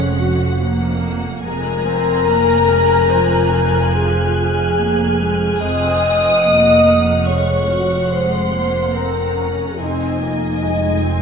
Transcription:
Already playing: F1 F2 G#3 C#4 C#5 F#5
0.19 F#4
0.60 A#3
1.44 F1 F2 G#3 A#4 G#5 A#5 F6 F#6
1.87 C4
2.28 A#3
2.71 G#3
3.10 F3 C5
3.94 G#4 G#5
4.78 A#3
5.20 G#3
5.61 F1 F2 C4 D#5 D#6
6.44 A#3 F#5
7.27 G#3 C#5 C#6
7.69 F#4
8.12 G#3 C5 C6
8.54 A#3
8.95 C4 A#4 A#5
9.37 C#4
9.77 F1 F2 C4 D#4 D#5 G#5
10.20 A#3
10.62 G#3 D#4 D#5
11.02 C4

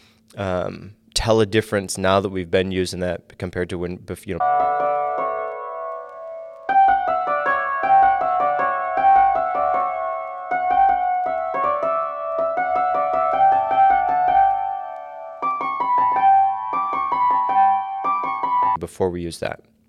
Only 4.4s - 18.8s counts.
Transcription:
Already playing: A4 B4 D5 E5 F#5
4.60 E5
4.80 D5
5.18 C#5
6.69 G5
6.88 F#5
7.07 E5
7.27 D5
7.46 C#5
7.83 G5
8.02 F#5
8.21 E5
8.40 D5
8.59 C#5
8.97 G5
9.16 F#5
9.35 E5
9.55 D5
9.74 C#5
10.51 F#5
10.70 G5
10.89 F#5
11.26 E5
11.54 C#5
11.64 D5
11.83 E5
12.38 E5
12.57 F#5
12.75 E5
12.94 D5
13.13 E5
13.33 G5
13.52 A5
13.71 G5
13.90 F#5
14.09 A5
14.28 G5
15.42 D6
15.61 C#6
15.80 B5
15.98 A5
16.12 A5
16.16 G5
16.73 D6
16.93 C#6
17.12 B5
17.30 A5
17.49 G5
18.04 D6
18.23 C#6
18.43 B5
18.62 A5

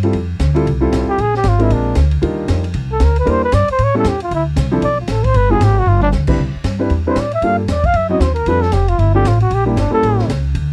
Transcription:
Already playing: G2
0.03 G3 C4 E4 F4 A4, ride
0.13 F2, kick, ride
0.39 D2, kick, snare, hi-hat pedal, ride
0.54 G3 C4 E4 F4 A4, ride
0.66 C2, kick, ride
0.81 G3 C4 E4 F4 A4
0.92 B1, kick, snare, hi-hat pedal, ride
1.09 G4, muted upright bass stroke
1.18 A#1 G#4, kick, ride
1.35 G4, snare
1.44 G#1, kick, snare, hi-hat pedal, ride
1.49 F4
1.59 G#3 C4 D4 E4 F4 A#4, ride
1.70 A#1 D4, kick, ride
1.95 D2, kick, snare, hi-hat pedal, ride
2.11 ride
2.22 D#2 G3 D4 D#4 F4 A#4, kick, ride
2.48 F2, kick, snare, hi-hat pedal, ride
2.64 ride
2.74 C2, kick, ride
2.92 A4
3.00 D2, kick, snare, hi-hat pedal, ride
3.04 A#4
3.16 B4, ride
3.25 E2 G3 A#3 D4 E4 A#4, kick, ride
3.30 C5
3.44 B4
3.52 G2 D5, kick, snare, hi-hat pedal, ride
3.68 C5, muted upright bass stroke, ride
3.79 A2, kick, ride
3.84 C#5
3.94 G3 B3 C#4 E4 A4
4.04 E2 G4, kick, snare, hi-hat pedal, ride
4.20 F4, ride
4.31 D2 E4, kick, ride
4.56 C2, kick, snare, hi-hat pedal, ride
4.71 F3 C4 D4 E4 A4
4.82 B1 D5, kick, ride
5.01 F4
5.08 A1 A4, kick, snare, hi-hat pedal, ride
5.24 C5, kick, ride
5.34 G1 B4, kick, ride
5.49 G3 B3 D4 F4 G#4
5.61 G#1 G4, kick, snare, hi-hat pedal, ride
5.79 F#4
5.86 G1 F4, floor tom
6.02 D4, floor tom
6.12 D2, snare, hi-hat pedal
6.27 G3 C4 D4 E4 B4, kick, crash
6.38 C2, kick
6.55 muted upright bass stroke
6.64 G2, kick, snare, hi-hat pedal, ride
6.79 G3 C4 D4 E4 B4
6.90 E2, kick, ride
7.07 G3 C4 D4 E4 B4 C5
7.16 A2 D5, kick, snare, hi-hat pedal, ride
7.31 E5, ride
7.42 G2 G3 A#3 D4 F4 A4 F5, kick, ride
7.59 A4
7.68 E2 D5, kick, snare, hi-hat pedal, ride
7.84 F5, kick, ride
7.94 F#2 E5, kick, ride
8.09 F#3 C4 C#4 E4 F#4 D#5
8.20 D#2 C5, kick, snare, hi-hat pedal, ride
8.34 A#4, ride
8.46 F2 G3 C4 D4 F4 A4 B4, kick, ride
8.62 A4, snare
8.72 F1 G4, kick, snare, hi-hat pedal, ride
8.88 F4, ride
8.99 G1 E4, kick, ride
9.14 G3 C4 D4 F4 G4 A4
9.24 A1 F4, kick, snare, hi-hat pedal, ride
9.40 F#4, ride
9.50 A#1 G4, kick, ride
9.66 G3 A#3 D4 E4 G4
9.76 G1 D4, kick, snare, hi-hat pedal, ride
9.90 G3 A#3 C#4 E4 A4, muted upright bass stroke
10.03 A1, kick, ride
10.19 snare
10.28 C#2, kick, snare, hi-hat pedal, ride
10.55 D2, kick, ride

